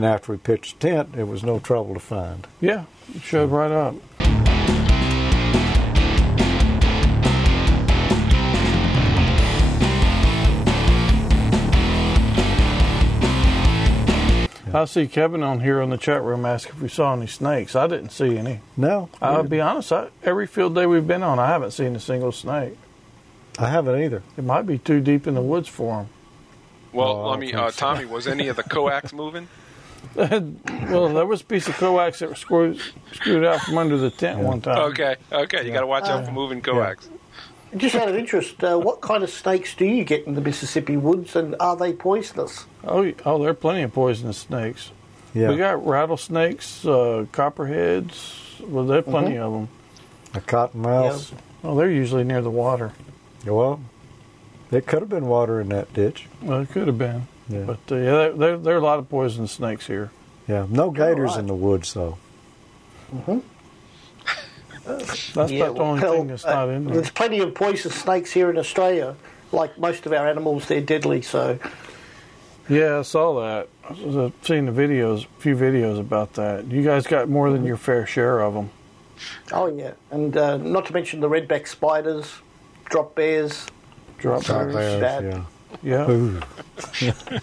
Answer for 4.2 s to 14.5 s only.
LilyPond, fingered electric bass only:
\new Staff \with { instrumentName = "Fingered electric bass" } { \clef bass \time 4/4 \key d \minor \tempo 4 = 140 d,,8 e,,8 d,,8 c,4 bes,,8 e,,8 d,,8 | d,,8 d,,8 f,,8 d,,8 d,,8 d,,8 c,8 f,,8 | d,,8 e,,8 d,,8 c,8 f,,4 d,,8 f,,8 | d,,8 d,,8 c,8 f,,8 a,,8 d,,8 d,,8 bes,,8 |
d,,8 d,,8 d,,8 e,,4 d,,8 g,,8 d,,8 | d,,8 d,,8 c,8 f,,8 a,,8 d,,8 d,,8 bes,,8 | }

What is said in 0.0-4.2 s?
after we pitched the tent, it was no trouble to find. Yeah, it showed right up.